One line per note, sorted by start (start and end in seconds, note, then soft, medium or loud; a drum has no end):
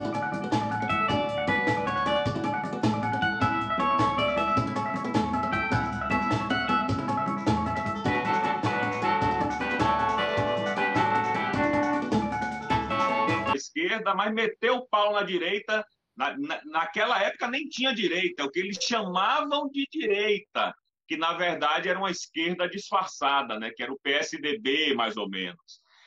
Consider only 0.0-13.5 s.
0.00 0.41 D3 medium
0.00 0.10 F#4 medium
0.05 0.12 E4 medium
0.13 0.30 D4 medium
0.13 0.20 D5 medium
0.13 closed hi-hat soft
0.13 low agogo medium
0.22 0.29 F#5 medium
0.32 0.39 D5 medium
0.32 closed hi-hat soft
0.32 high conga medium
0.32 low conga medium
0.42 0.51 B3 medium
0.42 0.49 F#4 medium
0.42 low conga soft
0.51 0.83 A1 medium
0.51 0.68 A3 medium
0.51 0.58 A4 medium
0.51 snare medium
0.51 closed hi-hat medium
0.51 low agogo medium
0.51 shekere medium
0.61 0.68 D5 medium
0.61 low conga medium
0.70 0.78 F#5 medium
0.70 closed hi-hat medium
0.70 high conga medium
0.70 low agogo medium
0.80 0.97 C#4 medium
0.80 0.87 F#5 medium
0.89 0.98 D2 medium
0.89 1.08 E5 medium
0.89 0.97 F#5 medium
0.89 kick medium
0.89 closed hi-hat medium
0.89 low conga medium
1.00 1.07 A4 medium
1.08 1.56 D2 medium
1.08 1.26 D4 medium
1.08 1.17 F#4 medium
1.08 1.45 D5 medium
1.08 kick medium
1.08 closed hi-hat medium
1.08 high conga medium
1.08 low agogo medium
1.08 shekere medium
1.19 1.26 F#4 medium
1.19 low conga medium
1.29 closed hi-hat medium
1.29 low conga soft
1.38 1.45 F#5 medium
1.47 1.64 C#4 medium
1.47 1.84 B4 medium
1.47 1.55 D5 medium
1.47 kick medium
1.47 closed hi-hat medium
1.47 high conga medium
1.47 low conga medium
1.47 low agogo medium
1.58 1.64 F#4 medium
1.67 2.14 D2 medium
1.67 1.74 A4 medium
1.67 snare medium
1.67 closed hi-hat medium
1.67 low agogo medium
1.67 shekere medium
1.76 1.84 D5 medium
1.76 low conga medium
1.86 2.03 D4 medium
1.86 2.06 C#5 medium
1.86 1.93 F#5 medium
1.86 closed hi-hat soft
1.86 high conga medium
1.96 2.03 F#5 medium
1.96 low conga soft
1.96 shekere soft
2.06 2.22 C#4 medium
2.06 2.13 D5 medium
2.06 2.25 D5 medium
2.06 snare soft
2.06 closed hi-hat soft
2.06 low conga medium
2.06 low agogo medium
2.06 shekere soft
2.15 2.22 F#5 medium
2.15 shekere soft
2.25 2.72 D3 medium
2.25 2.34 D4 medium
2.25 muted clean electric guitar stroke medium
2.25 kick medium
2.25 closed hi-hat medium
2.25 high conga medium
2.25 shekere medium
2.35 2.43 E4 medium
2.35 2.42 F#4 medium
2.35 low conga medium
2.44 2.60 D4 medium
2.44 2.51 D5 medium
2.44 closed hi-hat soft
2.44 low agogo medium
2.54 2.61 F#5 medium
2.63 2.70 D5 medium
2.63 closed hi-hat soft
2.63 high conga medium
2.63 low conga medium
2.73 2.81 B3 medium
2.73 2.80 F#4 medium
2.73 low conga soft
2.83 3.14 A1 medium
2.83 2.99 A3 medium
2.83 2.90 A4 medium
2.83 snare medium
2.83 closed hi-hat medium
2.83 low agogo medium
2.83 shekere medium
2.93 3.00 D5 medium
2.93 low conga medium
3.02 3.10 F#5 medium
3.02 closed hi-hat soft
3.02 high conga medium
3.02 low agogo medium
3.12 3.29 C#4 medium
3.12 3.19 F#5 medium
3.21 3.30 C2 medium
3.21 3.29 F#5 medium
3.21 3.41 F#5 medium
3.21 kick medium
3.21 closed hi-hat soft
3.21 low conga medium
3.32 3.38 A4 medium
3.40 3.88 C#2 medium
3.40 3.57 C#4 medium
3.40 3.48 E4 medium
3.40 3.77 E5 medium
3.40 kick medium
3.40 closed hi-hat medium
3.40 high conga medium
3.40 low agogo medium
3.40 shekere medium
3.50 3.58 E4 medium
3.50 low conga medium
3.59 closed hi-hat soft
3.59 low conga soft
3.70 3.77 E5 medium
3.78 3.96 B3 medium
3.78 4.15 C#5 medium
3.78 3.87 C#5 medium
3.78 closed hi-hat soft
3.78 high conga medium
3.78 low conga medium
3.78 low agogo medium
3.90 3.97 E4 medium
3.98 4.46 C#2 medium
3.98 4.06 A4 medium
3.98 snare medium
3.98 closed hi-hat medium
3.98 low agogo medium
3.98 shekere loud
4.07 4.16 C#5 medium
4.07 low conga medium
4.17 4.34 C#4 medium
4.17 4.37 D5 medium
4.17 4.25 E5 medium
4.17 closed hi-hat soft
4.17 high conga medium
4.26 4.35 E5 medium
4.26 low conga soft
4.26 shekere soft
4.36 4.53 B3 medium
4.36 4.44 E5 medium
4.36 4.56 E5 medium
4.36 snare soft
4.36 closed hi-hat medium
4.36 low conga medium
4.36 low agogo medium
4.48 4.54 E5 medium
4.48 shekere soft
4.56 5.04 C#3 medium
4.56 4.65 C#4 medium
4.56 4.64 E4 medium
4.56 kick medium
4.56 closed hi-hat medium
4.56 high conga medium
4.56 shekere loud
4.65 4.75 D4 medium
4.65 4.73 E4 medium
4.65 low conga medium
4.76 4.83 C#5 medium
4.76 muted steel-string acoustic guitar stroke medium
4.76 closed hi-hat medium
4.76 low agogo medium
4.86 4.92 E5 loud
4.94 5.02 C#5 medium
4.94 closed hi-hat soft
4.94 high conga loud
4.94 low conga medium
5.04 5.13 B3 medium
5.04 5.12 E4 medium
5.04 low conga soft
5.14 5.46 E2 loud
5.14 5.30 A3 medium
5.14 5.21 A4 medium
5.14 snare medium
5.14 closed hi-hat medium
5.14 low agogo medium
5.14 shekere loud
5.23 5.31 C#5 medium
5.23 low conga medium
5.32 5.41 E5 medium
5.32 closed hi-hat medium
5.32 high conga medium
5.32 low agogo medium
5.43 5.59 C#4 medium
5.43 5.50 E5 medium
5.52 5.61 C#2 medium
5.52 5.60 E5 medium
5.52 5.71 G5 loud
5.52 kick medium
5.52 closed hi-hat soft
5.52 low conga loud
5.62 5.69 A4 medium
5.70 6.20 C#2 medium
5.70 5.88 C#4 medium
5.70 5.79 E4 medium
5.70 6.10 F#5 medium
5.70 kick medium
5.70 closed hi-hat medium
5.70 high conga loud
5.70 low agogo medium
5.70 shekere loud
5.82 5.89 E4 medium
5.82 low conga medium
5.82 shekere soft
5.92 closed hi-hat soft
5.92 shekere soft
6.01 6.08 E5 medium
6.10 6.27 B3 medium
6.10 6.18 C#5 medium
6.10 6.47 E5 medium
6.10 kick medium
6.10 closed hi-hat soft
6.10 high conga loud
6.10 low conga loud
6.10 low agogo medium
6.20 6.27 E4 medium
6.20 shekere soft
6.30 6.77 C#2 medium
6.30 6.37 A4 medium
6.30 snare medium
6.30 closed hi-hat medium
6.30 low conga soft
6.30 low agogo medium
6.30 shekere loud
6.40 6.47 C#5 medium
6.40 low conga medium
6.49 6.66 C#4 medium
6.49 6.57 E5 medium
6.49 6.68 F#5 loud
6.49 closed hi-hat soft
6.49 high conga loud
6.49 low conga soft
6.60 6.67 E5 medium
6.68 6.85 B3 medium
6.68 6.80 E5 loud
6.68 6.77 E5 medium
6.68 closed hi-hat soft
6.68 low conga medium
6.68 low agogo medium
6.79 6.86 E5 medium
6.79 low conga soft
6.88 7.36 C#3 medium
6.88 6.97 C#4 medium
6.88 muted clean electric guitar stroke medium
6.88 kick medium
6.88 closed hi-hat medium
6.88 high conga loud
6.88 shekere loud
6.97 7.06 D4 medium
6.97 7.05 E4 medium
6.97 low conga medium
7.08 7.24 C#4 medium
7.08 7.15 C#5 medium
7.08 closed hi-hat soft
7.08 low agogo medium
7.17 7.24 E5 loud
7.26 7.34 C#5 medium
7.26 closed hi-hat soft
7.26 high conga loud
7.26 low conga medium
7.37 7.43 E4 medium
7.37 low conga soft
7.37 shekere soft
7.46 7.78 E2 medium
7.46 7.63 A3 medium
7.46 7.53 A4 medium
7.46 snare medium
7.46 closed hi-hat medium
7.46 low conga soft
7.46 low agogo medium
7.46 shekere loud
7.57 7.63 C#5 medium
7.57 low conga medium
7.66 7.73 E5 medium
7.66 closed hi-hat medium
7.66 high conga medium
7.66 low agogo medium
7.75 7.92 C#4 medium
7.75 7.82 E5 medium
7.75 shekere soft
7.85 7.94 C#2 medium
7.85 7.92 E5 medium
7.85 kick medium
7.85 closed hi-hat medium
7.85 low conga medium
7.95 8.02 A4 medium
7.95 shekere soft
8.04 8.21 D2 medium
8.04 8.21 D4 medium
8.04 8.11 F#4 medium
8.04 8.23 F#4 medium
8.04 8.26 B4 medium
8.04 kick medium
8.04 closed hi-hat medium
8.04 high conga medium
8.04 low agogo medium
8.04 shekere medium
8.09 8.25 F#3 medium
8.14 8.21 F#4 medium
8.14 shekere soft
8.24 8.44 F#3 medium
8.24 8.43 F#4 medium
8.24 8.43 A4 medium
8.24 closed hi-hat soft
8.24 low conga medium
8.24 shekere soft
8.33 8.40 F#5 medium
8.33 shekere medium
8.43 8.60 C#4 medium
8.43 8.50 F#4 medium
8.43 8.51 A4 medium
8.43 8.50 D5 medium
8.43 closed hi-hat medium
8.43 high conga loud
8.43 low agogo medium
8.47 8.55 F#3 medium
8.54 8.60 F#4 medium
8.54 low conga soft
8.63 9.10 A1 medium
8.63 9.01 F#3 medium
8.63 9.01 F#4 medium
8.63 8.70 A4 medium
8.63 9.01 B4 medium
8.63 snare medium
8.63 closed hi-hat medium
8.63 low conga medium
8.63 low agogo medium
8.63 shekere medium
8.72 8.79 D5 medium
8.82 8.98 D4 medium
8.82 8.89 F#5 medium
8.82 closed hi-hat soft
8.91 8.98 F#5 medium
8.91 shekere medium
9.01 9.39 F#3 medium
9.01 9.39 F#4 medium
9.01 9.39 A4 medium
9.01 9.08 F#5 medium
9.01 muted steel-string acoustic guitar stroke medium
9.01 closed hi-hat soft
9.01 low conga medium
9.01 low agogo medium
9.10 9.18 F#5 medium
9.21 9.68 D2 medium
9.21 9.29 D4 medium
9.21 9.28 F#4 medium
9.21 kick medium
9.21 closed hi-hat medium
9.21 high conga medium
9.21 shekere medium
9.30 9.39 E4 medium
9.30 9.37 F#4 medium
9.30 shekere soft
9.40 9.57 D4 medium
9.40 9.47 D5 medium
9.40 kick medium
9.40 closed hi-hat soft
9.40 low conga medium
9.40 low agogo medium
9.50 9.57 F#5 medium
9.50 shekere medium
9.60 9.79 G3 medium
9.60 9.79 G4 medium
9.60 9.78 B4 medium
9.60 9.67 D5 medium
9.60 snare soft
9.60 closed hi-hat soft
9.60 high conga medium
9.70 9.78 B3 medium
9.70 9.77 F#4 medium
9.70 shekere soft
9.79 10.26 D2 loud
9.79 10.16 A3 medium
9.79 9.86 A4 medium
9.79 10.16 A4 medium
9.79 10.16 C#5 medium
9.79 muted steel-string acoustic guitar stroke medium
9.79 snare medium
9.79 closed hi-hat medium
9.79 low conga medium
9.79 low agogo medium
9.79 shekere medium
9.89 9.95 D5 medium
9.89 low conga soft
9.98 10.05 F#5 medium
9.98 closed hi-hat soft
9.98 high conga medium
9.98 low conga soft
9.98 low agogo medium
9.98 shekere soft
10.08 10.24 C#4 medium
10.08 10.15 F#5 medium
10.08 shekere medium
10.17 10.73 A3 medium
10.17 10.73 B4 medium
10.17 10.72 D5 loud
10.17 10.24 F#5 medium
10.17 closed hi-hat soft
10.17 low conga medium
10.17 shekere soft
10.27 10.34 A4 medium
10.27 shekere soft
10.37 10.53 D2 medium
10.37 10.54 D4 medium
10.37 10.44 F#4 medium
10.37 kick medium
10.37 closed hi-hat medium
10.37 high conga medium
10.37 low agogo medium
10.37 shekere medium
10.46 10.54 F#4 medium
10.46 shekere soft
10.57 closed hi-hat soft
10.57 low conga medium
10.57 shekere soft
10.66 10.73 F#5 medium
10.66 shekere medium
10.76 10.94 G3 medium
10.76 10.92 C#4 medium
10.76 10.95 G4 medium
10.76 10.96 B4 medium
10.76 10.83 D5 medium
10.76 closed hi-hat soft
10.76 high conga medium
10.76 low agogo medium
10.86 10.93 F#4 medium
10.94 11.43 A1 medium
10.94 11.32 F#3 medium
10.94 11.33 F#4 medium
10.94 11.02 A4 medium
10.94 11.35 A4 medium
10.94 snare medium
10.94 closed hi-hat medium
10.94 low conga medium
10.94 low agogo medium
10.94 shekere medium
11.05 11.12 D5 medium
11.14 11.31 D4 medium
11.14 11.21 F#5 medium
11.14 closed hi-hat soft
11.14 high conga medium
11.24 11.31 F#5 medium
11.24 shekere medium
11.33 11.46 E3 medium
11.33 11.50 C#4 medium
11.33 11.47 E4 medium
11.33 11.48 G4 medium
11.33 11.41 F#5 medium
11.33 closed hi-hat medium
11.33 low conga medium
11.33 low agogo medium
11.44 11.57 E3 soft
11.44 11.51 F#5 medium
11.49 11.55 G4 medium
11.53 12.01 D2 medium
11.53 11.98 D3 medium
11.53 11.62 D4 medium
11.53 11.96 D4 medium
11.53 11.61 F#4 medium
11.53 11.98 F#4 medium
11.53 kick medium
11.53 closed hi-hat medium
11.53 high conga medium
11.53 shekere medium
11.63 11.71 E4 medium
11.63 shekere soft
11.73 11.89 D4 medium
11.73 muted clean electric guitar stroke medium
11.73 kick medium
11.73 closed hi-hat soft
11.73 low conga medium
11.73 low agogo medium
11.83 11.90 F#5 medium
11.83 shekere medium
11.93 11.99 D5 medium
11.93 snare soft
11.93 closed hi-hat soft
11.93 high conga medium
12.02 12.10 B3 medium
12.02 12.09 F#4 medium
12.02 shekere soft
12.12 12.59 D2 medium
12.12 12.28 A3 medium
12.12 12.19 A4 medium
12.12 snare medium
12.12 closed hi-hat medium
12.12 low conga medium
12.12 low agogo medium
12.12 shekere medium
12.22 12.29 D5 medium
12.22 low conga soft
12.31 12.39 F#5 medium
12.31 closed hi-hat soft
12.31 high conga medium
12.31 low conga soft
12.31 low agogo medium
12.31 shekere soft
12.41 12.58 C#4 medium
12.41 12.48 F#5 medium
12.41 shekere medium
12.51 12.58 F#5 medium
12.51 closed hi-hat soft
12.51 shekere soft
12.61 12.68 A4 medium
12.61 shekere soft
12.70 12.86 C#2 medium
12.70 12.80 E3 medium
12.70 12.86 C#4 medium
12.70 12.76 E4 medium
12.70 12.75 A4 medium
12.70 12.77 A4 medium
12.70 kick medium
12.70 closed hi-hat medium
12.70 high conga medium
12.70 low agogo medium
12.70 shekere medium
12.81 12.87 A4 medium
12.81 shekere soft
12.88 13.07 C#4 medium
12.88 13.07 C#5 medium
12.88 13.08 E5 loud
12.88 closed hi-hat soft
12.88 low conga medium
13.00 13.07 A5 medium
13.00 shekere medium
13.07 13.26 A3 medium
13.07 13.25 B3 medium
13.07 13.27 A4 medium
13.07 13.27 C#5 medium
13.07 13.16 E5 medium
13.07 closed hi-hat soft
13.07 high conga medium
13.07 low agogo medium
13.18 13.26 A4 medium
13.18 low conga soft
13.27 13.53 E2 medium
13.27 13.36 E3 medium
13.27 13.34 E4 medium
13.27 13.33 B4 loud
13.27 13.36 C#5 medium
13.27 snare medium
13.27 closed hi-hat medium
13.27 low conga medium
13.27 low agogo medium
13.27 shekere medium
13.39 13.45 E5 medium
13.46 13.53 A3 medium
13.46 13.53 C#4 medium
13.46 13.53 A4 medium
13.46 13.53 C#5 medium
13.46 13.53 A5 medium
13.46 closed hi-hat soft
13.46 high conga medium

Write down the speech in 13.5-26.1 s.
esquerda, mas meter o pau na direita. Na, na, naquela época nem tinha direita, é o que eles chamavam de direita, que na verdade era uma esquerda disfarçada, né, que era o PSDB, mais ou menos.